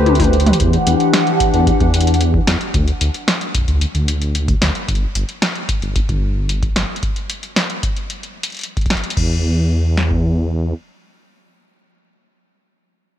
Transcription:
0.00 0.53 D2 medium
0.00 0.58 A3 medium
0.00 0.58 G4 medium
0.00 0.58 B4 medium
0.00 0.58 C5 medium
0.06 closed hi-hat soft
0.06 high tom medium
0.15 closed hi-hat soft
0.20 kick loud
0.20 open hi-hat medium
0.20 high tom medium
0.24 closed hi-hat medium
0.33 closed hi-hat soft
0.40 closed hi-hat medium
0.47 closed hi-hat medium
0.47 mid tom medium
0.53 closed hi-hat medium
0.60 0.78 E2 loud
0.60 2.72 E3 medium
0.60 2.72 D4 medium
0.60 2.72 G4 medium
0.60 2.72 F#5 medium
0.60 kick loud
0.60 closed hi-hat medium
0.73 closed hi-hat soft
0.87 0.96 E2 loud
0.87 closed hi-hat medium
1.00 closed hi-hat soft
1.13 snare loud
1.13 closed hi-hat medium
1.27 closed hi-hat soft
1.40 kick loud
1.40 closed hi-hat medium
1.54 1.71 E2 medium
1.54 closed hi-hat soft
1.67 kick loud
1.67 closed hi-hat medium
1.80 2.40 E2 loud
1.80 kick loud
1.80 closed hi-hat soft
1.94 closed hi-hat medium
2.01 closed hi-hat medium
2.07 closed hi-hat medium
2.14 closed hi-hat soft
2.21 closed hi-hat medium
2.34 kick loud
2.47 2.56 E2 loud
2.47 snare loud
2.47 closed hi-hat medium
2.61 closed hi-hat soft
2.74 2.92 D2 loud
2.74 kick loud
2.74 closed hi-hat medium
2.88 closed hi-hat soft
3.01 3.10 D2 loud
3.01 closed hi-hat medium
3.14 closed hi-hat soft
3.28 snare loud
3.28 closed hi-hat medium
3.41 closed hi-hat soft
3.55 kick loud
3.55 closed hi-hat medium
3.58 kick medium
3.61 kick medium
3.65 3.86 D2 medium
3.65 kick medium
3.68 kick soft
3.68 closed hi-hat soft
3.71 kick soft
3.75 kick soft
3.78 kick soft
3.78 closed hi-hat medium
3.95 4.54 D2 loud
3.95 closed hi-hat soft
4.08 closed hi-hat medium
4.22 closed hi-hat soft
4.35 closed hi-hat medium
4.48 kick loud
4.48 closed hi-hat soft
4.62 4.71 D2 loud
4.62 snare loud
4.62 closed hi-hat medium
4.75 closed hi-hat soft
4.88 5.06 G1 loud
4.88 kick loud
4.88 closed hi-hat medium
4.95 closed hi-hat soft
5.15 5.24 G1 medium
5.15 closed hi-hat medium
5.29 closed hi-hat soft
5.42 snare loud
5.42 closed hi-hat medium
5.55 closed hi-hat soft
5.69 kick loud
5.69 closed hi-hat medium
5.82 6.00 G1 medium
5.82 closed hi-hat soft
5.96 kick loud
5.96 closed hi-hat medium
6.09 6.69 G1 loud
6.09 kick loud
6.09 closed hi-hat soft
6.49 closed hi-hat medium
6.63 kick loud
6.63 closed hi-hat soft
6.76 6.85 G1 loud
6.76 snare loud
6.76 closed hi-hat medium
6.96 closed hi-hat soft
7.03 kick loud
7.03 closed hi-hat medium
7.16 closed hi-hat soft
7.30 closed hi-hat medium
7.43 closed hi-hat soft
7.56 snare loud
7.56 closed hi-hat medium
7.70 closed hi-hat soft
7.83 kick loud
7.83 closed hi-hat medium
7.97 closed hi-hat soft
8.10 closed hi-hat medium
8.23 closed hi-hat soft
8.43 closed hi-hat medium
8.50 closed hi-hat soft
8.52 closed hi-hat soft
8.55 closed hi-hat soft
8.57 closed hi-hat soft
8.59 closed hi-hat soft
8.61 closed hi-hat soft
8.63 closed hi-hat medium
8.77 kick loud
8.77 closed hi-hat soft
8.81 closed hi-hat soft
8.86 kick medium
8.86 closed hi-hat soft
8.90 snare loud
8.90 closed hi-hat soft
8.95 kick medium
8.95 closed hi-hat soft
9.04 closed hi-hat medium
9.10 closed hi-hat medium
9.17 10.74 E2 medium
9.17 kick loud
9.17 crash medium
9.97 snare medium
10.11 kick medium

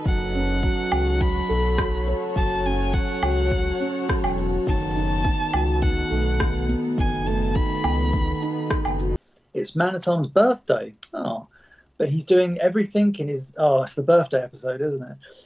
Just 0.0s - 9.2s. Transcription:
0.00 1.90 D#4 medium
0.00 9.16 A4 medium
0.00 0.96 B4 medium
0.05 0.69 F#1 loud
0.05 4.67 F#3 medium
0.05 0.33 F#3 medium
0.05 1.22 F#5 medium
0.05 kick loud
0.34 0.62 C#4 medium
0.34 shaker medium
0.63 0.90 F#3 loud
0.63 6.36 F#4 medium
0.63 kick loud
0.91 1.41 C#2 loud
0.91 1.19 F#4 medium
0.91 low woodblock medium
0.91 shaker medium
1.20 1.48 F#3 medium
1.20 2.07 B5 loud
1.20 kick loud
1.49 2.13 B1 medium
1.49 1.66 A4 loud
1.49 shaker medium
1.73 5.65 C#5 medium
1.78 2.06 F#3 medium
1.78 kick loud
1.78 cross-stick medium
2.07 2.35 C#5 medium
2.07 shaker medium
2.36 3.00 F#1 loud
2.36 2.63 F#3 medium
2.36 2.67 A5 loud
2.36 kick loud
2.65 2.92 C#4 medium
2.65 2.95 G#5 loud
2.65 shaker medium
2.93 3.21 F#3 medium
2.93 4.09 F#5 loud
2.93 kick loud
3.22 3.72 C#2 medium
3.22 3.50 F#4 loud
3.22 low woodblock medium
3.22 shaker medium
3.51 3.79 F#3 medium
3.51 kick loud
3.80 4.07 C#4 loud
3.80 shaker medium
4.09 4.36 F#3 medium
4.09 kick loud
4.09 cross-stick medium
4.23 4.58 E1 loud
4.23 low woodblock medium
4.38 4.66 F#4 medium
4.38 shaker medium
4.67 5.31 F#1 loud
4.67 4.94 D#3 loud
4.67 9.16 B3 medium
4.67 5.84 A5 loud
4.67 kick loud
4.95 5.12 D#4 loud
4.95 shaker medium
5.25 5.52 D#3 medium
5.25 9.16 D#4 medium
5.25 kick loud
5.53 6.03 C#2 loud
5.53 5.81 F#4 medium
5.53 low woodblock medium
5.53 shaker medium
5.82 6.10 D#3 medium
5.82 6.69 F#5 loud
5.82 kick loud
6.10 6.75 B1 medium
6.10 6.38 A3 medium
6.10 shaker medium
6.39 6.67 D#3 medium
6.39 kick loud
6.39 cross-stick medium
6.69 6.96 B3 loud
6.69 shaker medium
6.97 7.61 F#1 loud
6.97 7.25 D#3 medium
6.97 7.28 G#5 loud
6.97 kick loud
7.26 7.54 A3 loud
7.26 7.56 A5 medium
7.26 shaker medium
7.55 7.83 D#3 loud
7.55 8.70 B5 loud
7.55 kick loud
7.84 8.33 C#2 medium
7.84 8.12 B3 medium
7.84 low woodblock medium
7.84 shaker medium
8.13 8.40 D#3 loud
8.13 kick loud
8.41 8.58 D#4 loud
8.41 shaker medium
8.70 8.98 D#3 medium
8.70 kick loud
8.70 cross-stick medium
8.85 9.16 F#1 loud
8.85 low woodblock medium
8.99 9.16 F#4 medium
8.99 shaker medium

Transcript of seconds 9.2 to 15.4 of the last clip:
It's Man at Arms' birthday. Oh, but he's doing everything in his. Oh, it's the birthday episode, isn't it?